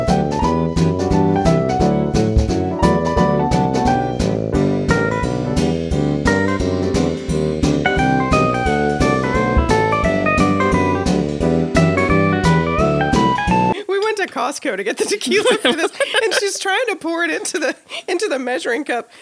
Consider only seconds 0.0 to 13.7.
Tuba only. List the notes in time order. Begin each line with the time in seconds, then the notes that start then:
0.07 D2
0.42 E2
0.76 F#2
1.11 G2
1.45 C2
1.80 D2
2.14 A2
2.48 F#2
2.83 E2
3.17 D2
3.51 C2
3.85 B1
4.20 A1
4.54 G1
4.88 A1
5.22 B1
5.56 E2
5.91 D2
6.25 G2
6.60 F#2
6.94 E2
7.17 E2
7.29 D#2
7.63 D2
7.86 D2
7.97 C2
8.32 B1
8.65 D2
9.00 C2
9.34 B1
9.69 A1
10.03 G1
10.38 G2
10.72 F#2
11.06 D2
11.40 E2
11.75 F#2
12.09 G2
12.44 E2
12.78 D2
13.13 C2
13.36 C2
13.47 B1